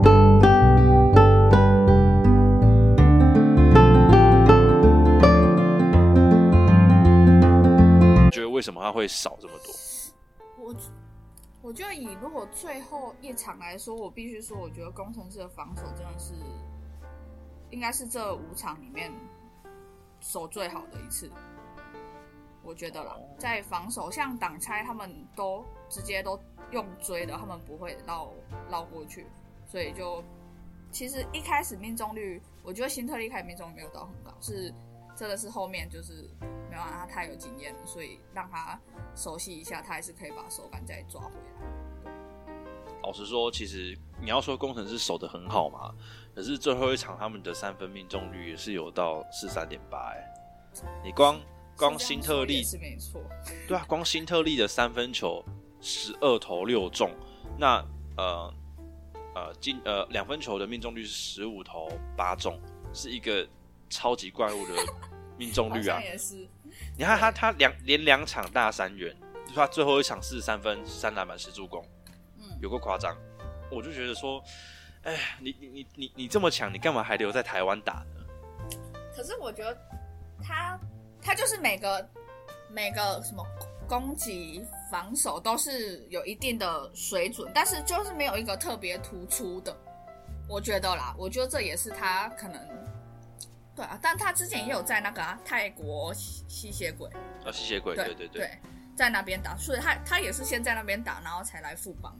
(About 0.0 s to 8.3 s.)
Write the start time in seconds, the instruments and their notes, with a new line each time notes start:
Already playing: steel-string acoustic guitar G3 G4
0.02 fingered electric bass G1, steel-string acoustic guitar G2, nylon-string guitar A4
0.40 steel-string acoustic guitar B3, nylon-string guitar G4
0.62 fingered electric bass B1
0.77 steel-string acoustic guitar G4
1.12 fingered electric bass G1, steel-string acoustic guitar D4, nylon-string guitar A4
1.51 steel-string acoustic guitar G3, nylon-string guitar B4
1.87 fingered electric bass F1, steel-string acoustic guitar G4
2.24 fingered electric bass G1, steel-string acoustic guitar B3
2.61 fingered electric bass A1, steel-string acoustic guitar D4
2.98 fingered electric bass D2, steel-string acoustic guitar D3
3.20 steel-string acoustic guitar C4
3.35 steel-string acoustic guitar A3
3.57 fingered electric bass D2, steel-string acoustic guitar F4
3.71 fingered electric bass B1, steel-string acoustic guitar F3
3.75 nylon-string guitar A4
3.94 steel-string acoustic guitar C4
4.08 fingered electric bass A1, steel-string acoustic guitar F4
4.13 nylon-string guitar G4
4.32 steel-string acoustic guitar C4
4.46 steel-string acoustic guitar D3, nylon-string guitar A4
4.69 steel-string acoustic guitar C4
4.83 fingered electric bass D2, steel-string acoustic guitar A3
5.05 steel-string acoustic guitar F4
5.20 steel-string acoustic guitar F3, nylon-string guitar D5
5.43 steel-string acoustic guitar C4
5.57 steel-string acoustic guitar F4
5.79 steel-string acoustic guitar C4
5.93 steel-string acoustic guitar F2, fingered electric bass F2
6.15 steel-string acoustic guitar C4
6.31 steel-string acoustic guitar A3
6.52 fingered electric bass F2, steel-string acoustic guitar F4
6.68 fingered electric bass G2, steel-string acoustic guitar F3
6.90 steel-string acoustic guitar C4
7.05 fingered electric bass F2, steel-string acoustic guitar F4
7.27 steel-string acoustic guitar C4
7.42 steel-string acoustic guitar F2
7.64 steel-string acoustic guitar C4
7.78 fingered electric bass F2, steel-string acoustic guitar A3
8.01 steel-string acoustic guitar F4
8.16 fingered electric bass C2, steel-string acoustic guitar F3